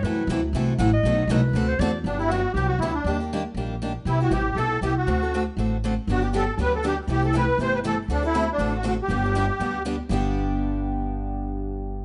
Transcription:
X:1
M:4/4
L:1/16
Q:"Swing" 1/4=239
K:Dmix
V:1 name="Clarinet"
B4 z8 f2 ^d2- | ^d4 B6 c2 =d3 z | [K:G] z16 | z16 |
z16 | z16 | z16 | z16 |
z16 | z16 | z16 | z16 |]
V:2 name="Accordion"
z16 | z16 | [K:G] D2 E2 F4 G2 F2 E2 D2- | D2 z12 z2 |
E2 F2 G4 A4 G2 F2- | F6 z8 z2 | F2 G2 A3- A/2 A/2 B2 A2 G2 z2 | G2 A2 B4 c2 B2 A2 z2 |
D2 E4 D4 F2 F2 G2- | G12 z4 | z16 | z16 |]
V:3 name="Steel-string acoustic guitar"
[F,CEA]2 z2 [F,CEA]2 z2 [F,CEA]2 z2 [F,CEA]2 z2 | [B,,^D,F,B,^DA]2 z2 [B,,D,F,B,DA]2 z2 [=D,A,CFA]2 z2 [D,A,CFA]2 z2 | [K:G] z16 | z16 |
z16 | z16 | [D,F,B,DG]2 z2 [D,F,B,DG]2 z2 [D,F,B,DG]2 z2 [D,F,B,DG]2 z2 | [C,E,G,CEA]2 z2 [C,E,G,CEA]2 z2 [C,E,G,CEA]2 z2 [C,E,G,CEA]2 z2 |
[D,A,CFA]2 z2 [D,A,CFA]2 z2 [D,A,CFA]2 z2 [D,A,CFA]2 z2 | [D,G,B,DG]2 z2 [D,G,B,DG]2 z2 [D,G,B,DG]2 z2 [D,G,B,DG]2 z2 | [G,,D,G,B,DG]16- | [G,,D,G,B,DG]16 |]
V:4 name="Steel-string acoustic guitar"
[C,E,A,EF]2 z2 [C,E,A,EF]2 z2 [C,E,A,EF]2 z2 [C,E,A,EF]2 z2 | [B,,F,A,^DF]2 z2 [B,,F,A,DF]2 z2 [=D,A,CFA]2 z2 [D,A,CFA]2 z2 | [K:G] [D,F,B,DG]2 [B,DG]2 [D,F,B,DG]2 z2 [D,F,B,DG]2 z2 [D,F,B,DG]2 z2 | [_E,G,_B,DG]2 [B,DG]2 [E,G,B,DG]2 z2 [E,G,B,DG]2 z2 [E,G,B,DG]2 z2 |
[C,G,B,EG]2 [B,EG]2 [C,G,B,EG]2 z2 [C,G,B,EG]2 z2 [C,G,B,EG]2 z2 | [D,A,CFA]2 [CFA]2 [D,A,CFA]2 z2 [D,A,CFA]2 z2 [D,A,CFA]2 z2 | [D,F,B,DG]2 [B,DG]2 [D,F,B,DG]2 z2 [D,F,B,DG]2 z2 [D,F,B,DG]2 z2 | [C,E,A,EG]2 [A,EG]2 [C,E,A,EG]2 z2 [C,E,A,EG]2 z2 [C,E,A,EG]2 z2 |
[D,A,CFA]2 [CFA]2 [D,A,CFA]2 z2 [D,A,CFA]2 z2 [D,A,CFA]2 z2 | [D,G,B,DG]2 [B,DG]2 [D,G,B,DG]2 z2 [D,G,B,DG]2 z2 [D,G,B,DG]2 z2 | [G,,D,G,B,DG]16- | [G,,D,G,B,DG]16 |]
V:5 name="Upright bass" clef=bass
F,,4 D,,4 C,,4 A,,,4 | B,,,4 C,,4 D,,4 E,,4 | [K:G] G,,,8 C,,4 D,,4 | _E,,8 _B,,,8 |
C,,4 A,,,4 B,,,4 C,,4 | D,,8 A,,,8 | G,,,8 D,,8 | C,,8 G,,,8 |
D,,8 A,,,8 | G,,,8 D,,8 | G,,,16- | G,,,16 |]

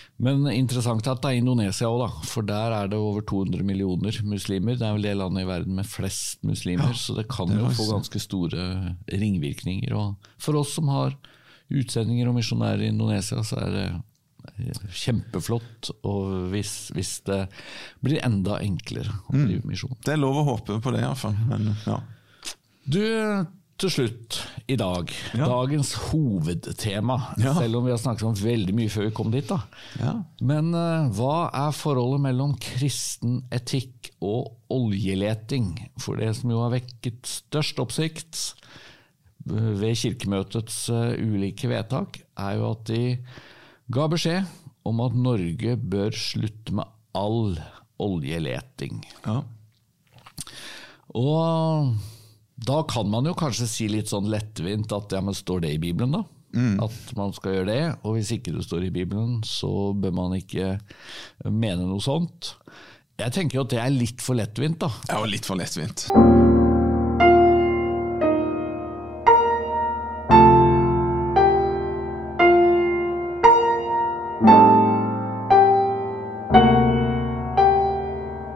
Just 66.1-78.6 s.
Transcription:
X:1
M:4/4
L:1/8
Q:"Swing" 1/4=58
K:Dm
V:1 name="Grand piano"
[Gg] z [Ff]2 [_E_e]2 [Bb]2 | [Aa]2 [Gg]2 [Ff]2 [Bb]2 | [Aa]2 [Gg]2 [^F^f]2 [Gg]2 |]
V:2 name="Grand piano" clef=bass
[_E,,B,,F,G,C_D]8 | [D,,C,F,F]8 | [A,,G,C_E]4 [D,,C,A,B,]4 |]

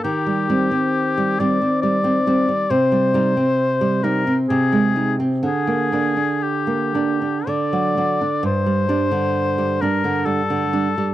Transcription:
X:1
M:3/4
L:1/16
Q:1/4=66
K:Gm
V:1 name="Oboe"
G6 d2 d4 | c6 B2 _A2 z2 | _A4 G4 d4 | c6 B2 A4 |]
V:2 name="Nylon-string guitar" clef=bass
E, G, [G,C] C2 G, [G,C] C G, C [G,C] G, | C, G, [G,E] C2 G, [G,E] C C, _A, [A,E] C | D, B, [B,D] D2 B, [B,D] D D, ^F, [F,D] D | G,, G, [G,D] D,2 G, [G,D] D, G, D, [G,D] G, |]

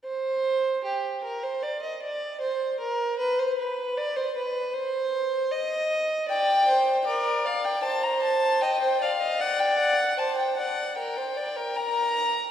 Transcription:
X:1
M:4/4
L:1/16
Q:1/4=77
K:Gphr
V:1 name="Violin"
z16 | z16 | g4 d2 f g =a b a2 g2 f2 | ^f g f2 =a g f2 g4 b4 |]
V:2 name="Violin"
c4 G2 B c d e d2 c2 B2 | =B c B2 d c B2 c4 e4 | d2 c2 B2 d2 c4 e c d e | d4 c2 d2 B c d B4- B |]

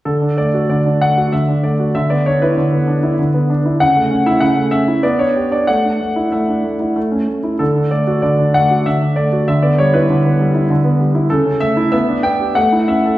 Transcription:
X:1
M:3/4
L:1/16
Q:1/4=95
K:D
V:1 name="Grand piano"
A2 d2 d2 f2 e2 d2 | e d c B6- B z2 | f3 e f2 e2 d c2 d | f4 e4 z4 |
A2 d2 d2 f2 e2 d2 | e d c B6- B z2 | A2 e2 e2 g2 f2 e2 |]
V:2 name="Grand piano"
D, D A, F D, D A, F D, D A, F | D, B, D E D, B, D E D, B, D E | C, A, C E C, A, C E B, D G D | A, D A, E A, D A, E A, C A, E |
D, D A, F D, D A, F D, D A, F | D, B, G, E D, B, G, E D, B, G, E | C, C A, E B, D B, G A, E C A |]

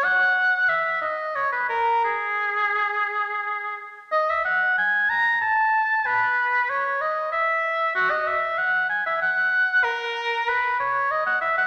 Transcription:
X:1
M:3/4
L:1/16
Q:1/4=94
K:G#m
V:1 name="Oboe"
f4 e2 d2 c B A2 | G8- G2 z2 | [K:F#mix] d e f2 g2 a2 =a4 | B4 c2 d2 e4 |
F d e2 f2 g e f4 | A4 B2 c2 d f e f |]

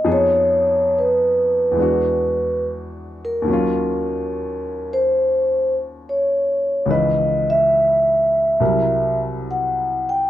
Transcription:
X:1
M:4/4
L:1/8
Q:"Swing" 1/4=70
K:Ebdor
V:1 name="Vibraphone"
d2 _c4 z B- | B3 c2 z d2 | e _f4 z ^f =g |]
V:2 name="Grand piano" clef=bass
[F,,F,_CEA]4 [=E,,=E,^G,=D^F]4 | [E,,E,G,DF]8 | [D,,D,E,_F,_c]4 [=C,,C,^F,=EB]4 |]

